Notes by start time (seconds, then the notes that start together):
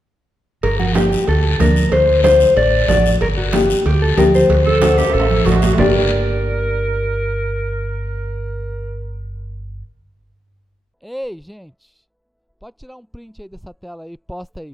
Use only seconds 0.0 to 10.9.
0.63 G1 A#4, cowbell, high conga, long guiro
0.79 F#4, high conga
0.95 A#3 D4 G4, cowbell, high conga, short guiro
1.12 short guiro
1.28 D2 A4, cowbell, high conga, long guiro
1.59 D2 A#3 D4 A#4, cowbell, high conga, short guiro
1.76 short guiro
1.92 D2 C5, cowbell, high conga, long guiro
2.23 A3 D4 F#4 C5, cowbell, high conga, short guiro
2.40 short guiro
2.57 A1 D5, cowbell, high conga, long guiro
2.88 A1 A3 D4 F#4 D5, cowbell, high conga, low conga, short guiro
3.06 short guiro
3.21 G1 A#4, cowbell, high conga, long guiro
3.38 F#4
3.53 A#3 D4 G4, cowbell, high conga, short guiro
3.70 short guiro
3.85 D2 G4, cowbell, high conga, long guiro
4.02 A4
4.17 D2 A#3 D4 G4 A#4, cowbell, high conga, low timbale, short guiro
4.34 C5, short guiro
4.49 D2, cowbell, high conga, long guiro
4.66 A4, high conga
4.82 A3 D4 F#4, cowbell, high conga, short guiro
4.97 G4, high timbale, short guiro
5.10 A4, high conga, high timbale
5.14 A1, cowbell, long guiro
5.20 high timbale
5.30 high conga
5.45 A1 A3 D4 F#4, cowbell, high conga, low conga, short guiro
5.52 low timbale
5.62 low timbale, short guiro
5.73 A#3, low timbale
5.78 G1 D4 G4 A#4 D5, low conga, low timbale, long guiro